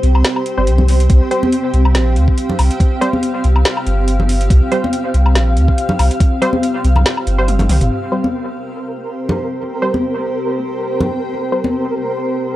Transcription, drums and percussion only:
0.03 closed hi-hat
0.15 low woodblock
0.25 snare, closed hi-hat
0.36 low woodblock
0.46 closed hi-hat
0.67 closed hi-hat
0.78 high conga, low conga
0.88 open hi-hat
1.00 closed hi-hat
1.10 kick, closed hi-hat
1.31 closed hi-hat
1.43 high conga
1.52 closed hi-hat
1.74 closed hi-hat
1.85 low woodblock
1.95 snare, closed hi-hat
2.16 closed hi-hat
2.28 kick
2.38 closed hi-hat
2.50 low conga
2.59 open hi-hat, low woodblock
2.71 closed hi-hat
2.80 kick, closed hi-hat
3.02 closed hi-hat
3.13 high conga
3.23 closed hi-hat
3.44 closed hi-hat
3.56 low woodblock
3.65 snare, closed hi-hat
3.77 low woodblock
3.87 closed hi-hat
4.08 closed hi-hat
4.20 high conga, low conga
4.29 open hi-hat
4.41 closed hi-hat
4.50 kick, closed hi-hat
4.72 closed hi-hat
4.84 high conga
4.93 closed hi-hat
5.14 closed hi-hat
5.26 low woodblock
5.35 snare, closed hi-hat
5.57 closed hi-hat
5.68 kick
5.78 closed hi-hat
5.89 low conga
5.99 open hi-hat, low woodblock
6.11 closed hi-hat
6.20 kick, closed hi-hat
6.42 closed hi-hat
6.53 high conga
6.63 closed hi-hat
6.84 closed hi-hat
6.96 low conga, low woodblock
7.06 snare, closed hi-hat
7.17 low woodblock
7.27 closed hi-hat
7.48 closed hi-hat, high tom
7.59 closed hi-hat, high tom, low conga
7.69 open hi-hat, mid tom
7.81 closed hi-hat, mid tom
7.91 crash
8.24 high conga
9.29 low conga
9.94 high conga
11.01 high conga, low conga
11.64 high conga

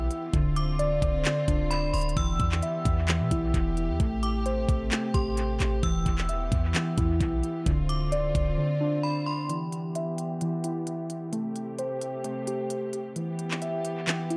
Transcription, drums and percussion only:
0.11 closed hi-hat
0.33 kick, closed hi-hat
0.56 closed hi-hat
0.79 closed hi-hat
1.02 kick, closed hi-hat
1.25 clap, closed hi-hat
1.48 kick, closed hi-hat
1.71 closed hi-hat
1.94 closed hi-hat, open hi-hat
2.01 closed hi-hat
2.09 closed hi-hat
2.17 kick, closed hi-hat
2.40 kick, closed hi-hat
2.52 clap
2.63 closed hi-hat
2.85 kick, closed hi-hat
3.08 clap, closed hi-hat
3.31 kick, closed hi-hat
3.54 kick, closed hi-hat
3.77 closed hi-hat
4.00 kick, closed hi-hat
4.23 closed hi-hat
4.46 closed hi-hat
4.69 kick, closed hi-hat
4.92 clap, closed hi-hat
5.14 kick, closed hi-hat
5.37 closed hi-hat
5.60 clap, closed hi-hat
5.83 kick, closed hi-hat
6.06 kick, closed hi-hat
6.18 clap
6.29 closed hi-hat
6.52 kick, closed hi-hat
6.75 clap, closed hi-hat
6.98 kick, closed hi-hat
7.21 kick, closed hi-hat
7.43 closed hi-hat
7.66 kick, closed hi-hat
7.89 closed hi-hat
8.12 closed hi-hat
8.35 kick, closed hi-hat
9.50 closed hi-hat
9.72 closed hi-hat
9.95 closed hi-hat
10.18 closed hi-hat
10.41 closed hi-hat
10.64 closed hi-hat
10.87 closed hi-hat
11.10 closed hi-hat
11.33 closed hi-hat
11.56 closed hi-hat
11.79 closed hi-hat
12.01 closed hi-hat
12.24 closed hi-hat
12.47 closed hi-hat
12.70 closed hi-hat
12.93 closed hi-hat
13.16 closed hi-hat
13.39 closed hi-hat
13.51 clap
13.62 closed hi-hat
13.85 closed hi-hat
14.08 clap, closed hi-hat
14.30 closed hi-hat

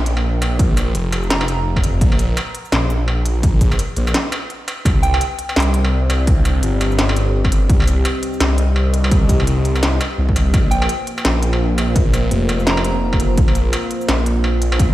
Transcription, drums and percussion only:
0.06 closed hi-hat
0.17 struck metal
0.42 closed hi-hat, struck metal
0.59 kick, closed hi-hat
0.77 closed hi-hat, struck metal, shaker
0.95 closed hi-hat
1.12 closed hi-hat, struck metal
1.23 shaker
1.30 snare, closed hi-hat
1.41 struck metal
1.48 closed hi-hat
1.76 kick, struck metal
1.84 closed hi-hat
2.01 kick, closed hi-hat
2.12 struck metal
2.19 closed hi-hat, shaker
2.37 closed hi-hat, struck metal
2.55 closed hi-hat
2.65 shaker
2.72 snare, closed hi-hat, struck metal
2.90 closed hi-hat
3.08 struck metal
3.26 closed hi-hat
3.43 kick, closed hi-hat
3.61 kick, closed hi-hat, shaker
3.72 struck metal, shaker
3.79 closed hi-hat
3.97 closed hi-hat
4.07 struck metal, shaker
4.14 snare, closed hi-hat
4.32 closed hi-hat, struck metal
4.50 closed hi-hat
4.68 closed hi-hat, struck metal
4.85 kick, closed hi-hat, struck metal
5.03 closed hi-hat, shaker
5.14 struck metal
5.21 closed hi-hat
5.39 closed hi-hat
5.49 struck metal, shaker
5.56 snare, closed hi-hat
5.60 closed hi-hat
5.62 closed hi-hat
5.74 closed hi-hat
5.85 struck metal
6.10 closed hi-hat, struck metal
6.27 kick, closed hi-hat
6.45 closed hi-hat, struck metal, shaker
6.63 closed hi-hat
6.81 closed hi-hat, struck metal
6.91 shaker
6.99 snare, closed hi-hat
7.09 struck metal
7.16 closed hi-hat
7.44 kick, struck metal
7.52 closed hi-hat
7.69 kick, closed hi-hat
7.80 struck metal
7.82 struck metal
7.84 struck metal
7.86 closed hi-hat, struck metal, shaker
8.05 closed hi-hat, struck metal
8.23 closed hi-hat
8.33 shaker
8.40 snare, closed hi-hat, struck metal
8.58 closed hi-hat
8.76 struck metal
8.94 closed hi-hat
9.04 struck metal
9.11 kick, closed hi-hat
9.29 kick, closed hi-hat, shaker
9.40 struck metal
9.47 closed hi-hat
9.65 closed hi-hat
9.76 struck metal, shaker
9.83 snare, closed hi-hat
10.01 closed hi-hat, struck metal
10.29 kick
10.36 closed hi-hat, struck metal
10.54 kick, closed hi-hat, struck metal
10.71 closed hi-hat, shaker
10.82 struck metal
10.89 closed hi-hat
11.07 closed hi-hat
11.18 struck metal, shaker
11.25 snare, closed hi-hat
11.43 closed hi-hat
11.53 struck metal
11.78 closed hi-hat, struck metal
11.96 kick, closed hi-hat
12.14 closed hi-hat, struck metal, shaker
12.31 closed hi-hat
12.49 closed hi-hat, struck metal
12.60 shaker
12.67 snare, closed hi-hat
12.77 struck metal
12.84 closed hi-hat
13.13 kick, struck metal
13.20 closed hi-hat
13.38 kick, closed hi-hat
13.48 struck metal
13.55 closed hi-hat, shaker
13.73 closed hi-hat, struck metal
13.91 closed hi-hat
14.01 shaker
14.09 snare, closed hi-hat, struck metal
14.26 closed hi-hat
14.44 struck metal
14.62 closed hi-hat
14.72 struck metal
14.79 kick, closed hi-hat

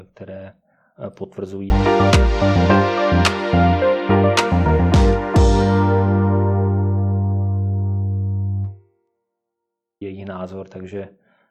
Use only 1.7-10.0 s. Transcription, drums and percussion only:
2.13 kick, clap
3.26 clap
4.38 clap
4.94 kick, snare
5.36 kick, crash

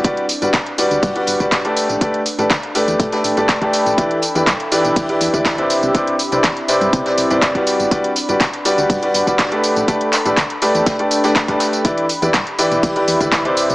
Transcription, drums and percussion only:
0.04 kick, closed hi-hat, tambourine
0.17 closed hi-hat
0.29 closed hi-hat, open hi-hat, tambourine
0.42 closed hi-hat, tambourine
0.54 kick, snare, clap, closed hi-hat, tambourine
0.66 closed hi-hat
0.78 closed hi-hat, open hi-hat, tambourine
0.91 closed hi-hat, tambourine
1.02 kick, closed hi-hat, open hi-hat, tambourine
1.16 closed hi-hat
1.27 closed hi-hat, open hi-hat, tambourine
1.40 kick, closed hi-hat, tambourine
1.51 kick, snare, clap, closed hi-hat, tambourine
1.65 closed hi-hat
1.76 closed hi-hat, open hi-hat, tambourine
1.89 closed hi-hat, tambourine
2.01 kick, closed hi-hat, tambourine
2.14 closed hi-hat
2.25 closed hi-hat, open hi-hat, tambourine
2.39 closed hi-hat, tambourine
2.50 kick, snare, clap, closed hi-hat, tambourine
2.63 closed hi-hat
2.75 closed hi-hat, open hi-hat, tambourine
2.88 closed hi-hat, tambourine
2.99 kick, closed hi-hat, tambourine
3.12 snare, closed hi-hat
3.24 closed hi-hat, open hi-hat, tambourine
3.37 closed hi-hat, tambourine
3.48 kick, snare, clap, closed hi-hat, tambourine
3.62 kick, closed hi-hat
3.73 closed hi-hat, open hi-hat, tambourine
3.86 closed hi-hat, tambourine
3.98 kick, closed hi-hat, tambourine
4.11 closed hi-hat
4.22 closed hi-hat, open hi-hat, tambourine
4.35 closed hi-hat, tambourine
4.46 kick, snare, clap, closed hi-hat, tambourine
4.60 closed hi-hat
4.71 closed hi-hat, open hi-hat, tambourine
4.85 closed hi-hat, tambourine
4.96 kick, closed hi-hat, open hi-hat, tambourine
5.09 closed hi-hat
5.21 closed hi-hat, open hi-hat, tambourine
5.34 kick, closed hi-hat, tambourine
5.45 kick, snare, clap, closed hi-hat, tambourine
5.58 closed hi-hat
5.70 closed hi-hat, open hi-hat, tambourine
5.83 closed hi-hat, tambourine
5.94 kick, closed hi-hat, tambourine
6.07 closed hi-hat
6.19 closed hi-hat, open hi-hat, tambourine
6.32 closed hi-hat, tambourine
6.43 kick, snare, clap, closed hi-hat, tambourine
6.57 closed hi-hat
6.68 closed hi-hat, open hi-hat, tambourine
6.81 closed hi-hat, tambourine
6.93 kick, closed hi-hat, tambourine
7.06 snare, closed hi-hat
7.17 closed hi-hat, open hi-hat, tambourine
7.30 closed hi-hat, tambourine
7.42 kick, snare, clap, closed hi-hat, tambourine
7.55 kick, closed hi-hat
7.67 closed hi-hat, open hi-hat, tambourine
7.80 closed hi-hat, tambourine
7.91 kick, closed hi-hat, tambourine
8.04 closed hi-hat
8.16 closed hi-hat, open hi-hat, tambourine
8.29 closed hi-hat, tambourine
8.40 kick, snare, clap, closed hi-hat, tambourine
8.53 closed hi-hat
8.65 closed hi-hat, open hi-hat, tambourine
8.78 closed hi-hat, tambourine
8.89 kick, closed hi-hat, open hi-hat, tambourine
9.03 closed hi-hat
9.14 closed hi-hat, open hi-hat, tambourine
9.27 kick, closed hi-hat, tambourine
9.39 kick, snare, clap, closed hi-hat, tambourine
9.52 closed hi-hat
9.64 closed hi-hat, open hi-hat, tambourine
9.76 closed hi-hat, tambourine
9.88 kick, closed hi-hat, tambourine
10.01 closed hi-hat
10.12 clap, closed hi-hat, open hi-hat, tambourine
10.26 closed hi-hat, tambourine
10.37 kick, snare, clap, closed hi-hat, tambourine
10.50 closed hi-hat
10.62 closed hi-hat, open hi-hat, tambourine
10.75 closed hi-hat, tambourine
10.86 kick, snare, closed hi-hat, tambourine
10.99 closed hi-hat
11.11 closed hi-hat, open hi-hat, tambourine
11.24 snare, closed hi-hat, tambourine
11.35 kick, snare, clap, closed hi-hat, tambourine
11.48 kick, closed hi-hat
11.60 snare, closed hi-hat, open hi-hat, tambourine
11.73 closed hi-hat, tambourine
11.85 kick, closed hi-hat, tambourine
11.98 closed hi-hat
12.09 closed hi-hat, open hi-hat, tambourine
12.22 closed hi-hat, tambourine
12.34 kick, snare, clap, closed hi-hat, tambourine
12.47 closed hi-hat
12.59 closed hi-hat, open hi-hat, tambourine
12.71 closed hi-hat, tambourine
12.83 kick, closed hi-hat, open hi-hat, tambourine
12.96 closed hi-hat
13.08 closed hi-hat, open hi-hat, tambourine
13.21 kick, closed hi-hat, tambourine
13.32 kick, snare, clap, closed hi-hat, tambourine
13.45 closed hi-hat
13.57 closed hi-hat, open hi-hat, tambourine
13.70 closed hi-hat, tambourine

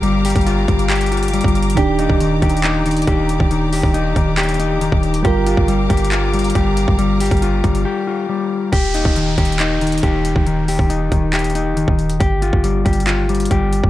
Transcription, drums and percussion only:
0.03 closed hi-hat
0.25 closed hi-hat, open hi-hat
0.30 closed hi-hat
0.36 kick, closed hi-hat
0.41 closed hi-hat
0.47 closed hi-hat
0.68 kick, closed hi-hat
0.79 closed hi-hat
0.90 clap, closed hi-hat
0.95 closed hi-hat
1.01 closed hi-hat
1.06 closed hi-hat
1.12 closed hi-hat
1.17 closed hi-hat
1.23 closed hi-hat
1.28 closed hi-hat
1.34 closed hi-hat
1.41 kick, closed hi-hat
1.48 closed hi-hat
1.55 closed hi-hat
1.63 closed hi-hat
1.70 closed hi-hat
1.77 kick, closed hi-hat
1.99 closed hi-hat
2.10 kick
2.20 closed hi-hat
2.42 kick, closed hi-hat
2.49 closed hi-hat
2.57 closed hi-hat
2.64 clap, closed hi-hat
2.86 closed hi-hat
2.91 closed hi-hat
2.97 closed hi-hat
3.02 closed hi-hat
3.07 kick, closed hi-hat
3.29 closed hi-hat
3.40 kick
3.51 closed hi-hat
3.73 open hi-hat
3.83 kick
3.94 closed hi-hat
4.16 kick, closed hi-hat
4.38 clap, closed hi-hat
4.43 closed hi-hat
4.49 closed hi-hat
4.54 closed hi-hat
4.60 closed hi-hat
4.81 closed hi-hat
4.92 kick
5.03 closed hi-hat
5.14 closed hi-hat
5.25 kick, closed hi-hat
5.47 closed hi-hat
5.57 kick
5.68 closed hi-hat
5.90 kick, closed hi-hat
5.97 closed hi-hat
6.05 closed hi-hat
6.12 clap, closed hi-hat
6.34 closed hi-hat
6.39 closed hi-hat
6.44 closed hi-hat
6.50 closed hi-hat
6.55 kick, closed hi-hat
6.77 closed hi-hat
6.88 kick
6.99 closed hi-hat
7.20 closed hi-hat, open hi-hat
7.26 closed hi-hat
7.31 kick, closed hi-hat
7.37 closed hi-hat
7.42 closed hi-hat
7.64 kick, closed hi-hat
7.75 closed hi-hat
8.73 kick, closed hi-hat
8.94 closed hi-hat
9.05 kick
9.16 closed hi-hat
9.38 kick, closed hi-hat
9.45 closed hi-hat
9.52 closed hi-hat
9.60 clap, closed hi-hat
9.81 closed hi-hat
9.87 closed hi-hat
9.92 closed hi-hat
9.98 closed hi-hat
10.03 kick, closed hi-hat
10.25 closed hi-hat
10.36 kick
10.47 closed hi-hat
10.68 open hi-hat
10.79 kick
10.90 closed hi-hat
11.12 kick, closed hi-hat
11.33 clap, closed hi-hat
11.39 closed hi-hat
11.44 closed hi-hat
11.50 closed hi-hat
11.55 closed hi-hat
11.77 closed hi-hat
11.88 kick
11.99 closed hi-hat
12.10 closed hi-hat
12.20 kick, closed hi-hat
12.42 closed hi-hat
12.53 kick
12.64 closed hi-hat
12.86 kick, closed hi-hat
12.93 closed hi-hat
13.00 closed hi-hat
13.07 clap, closed hi-hat
13.29 closed hi-hat
13.35 closed hi-hat
13.40 closed hi-hat
13.45 closed hi-hat
13.51 kick, closed hi-hat
13.73 closed hi-hat
13.84 kick

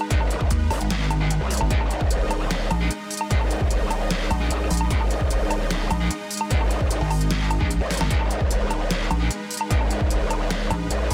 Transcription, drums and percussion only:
0.01 low woodblock
0.11 kick, closed hi-hat
0.21 low woodblock
0.31 closed hi-hat
0.41 kick
0.51 closed hi-hat
0.71 open hi-hat, low woodblock
0.81 closed hi-hat
0.91 snare, closed hi-hat
1.11 closed hi-hat, low woodblock
1.31 closed hi-hat
1.51 closed hi-hat, open hi-hat
1.57 closed hi-hat, low woodblock
1.71 kick, closed hi-hat
1.81 low woodblock
1.91 closed hi-hat
2.01 kick
2.11 closed hi-hat
2.31 closed hi-hat, low woodblock
2.51 snare, closed hi-hat
2.71 closed hi-hat, low woodblock
2.91 closed hi-hat
3.11 closed hi-hat, open hi-hat
3.17 closed hi-hat, low woodblock
3.31 kick, closed hi-hat
3.41 low woodblock
3.51 closed hi-hat
3.61 kick
3.71 closed hi-hat
3.91 closed hi-hat, low woodblock
4.11 snare, closed hi-hat
4.31 closed hi-hat, low woodblock
4.51 closed hi-hat
4.71 closed hi-hat, open hi-hat
4.77 closed hi-hat, low woodblock
4.91 kick, closed hi-hat
5.01 low woodblock
5.11 closed hi-hat
5.21 kick
5.31 closed hi-hat
5.51 closed hi-hat, low woodblock
5.71 snare, closed hi-hat
5.91 closed hi-hat, low woodblock
6.11 closed hi-hat
6.31 closed hi-hat, open hi-hat
6.37 closed hi-hat, low woodblock
6.51 kick, closed hi-hat
6.61 low woodblock
6.71 closed hi-hat
6.81 kick
6.91 closed hi-hat
7.11 open hi-hat, low woodblock
7.21 closed hi-hat
7.31 snare, closed hi-hat
7.51 closed hi-hat, low woodblock
7.61 kick
7.71 closed hi-hat
7.91 snare, closed hi-hat, open hi-hat
7.97 snare, closed hi-hat, low woodblock
8.11 kick, closed hi-hat
8.21 low woodblock
8.31 closed hi-hat
8.41 kick
8.51 closed hi-hat
8.71 closed hi-hat, low woodblock
8.91 snare, closed hi-hat
9.11 closed hi-hat, low woodblock
9.31 closed hi-hat
9.51 closed hi-hat, open hi-hat
9.57 closed hi-hat, low woodblock
9.71 kick, closed hi-hat
9.81 low woodblock
9.91 closed hi-hat
10.01 kick
10.11 closed hi-hat
10.31 closed hi-hat, low woodblock
10.51 snare, closed hi-hat
10.71 closed hi-hat, low woodblock
10.91 closed hi-hat
11.11 open hi-hat

